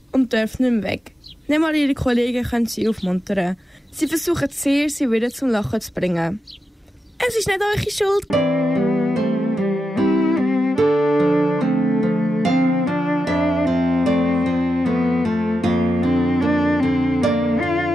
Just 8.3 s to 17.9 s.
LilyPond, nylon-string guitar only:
\new Staff \with { instrumentName = "Nylon-string guitar" } { \clef bass \time 3/4 \key d \dorian \tempo 4 = 75 << { d''4 c''4. r8 | a'2 f''4 | e''4 d''4. r8 | \key bes \mixolydian f'2 d''4 | } \\ { e8 g8 <g c'>8 g8 <g c'>8 g8 | d8 f8 <f c'>8 f8 <f c'>8 f8 | f,8 f8 <f a>8 f8 <f a>8 f8 | f,8 d8 <d bes>8 d8 <d bes>8 d8 | } >> }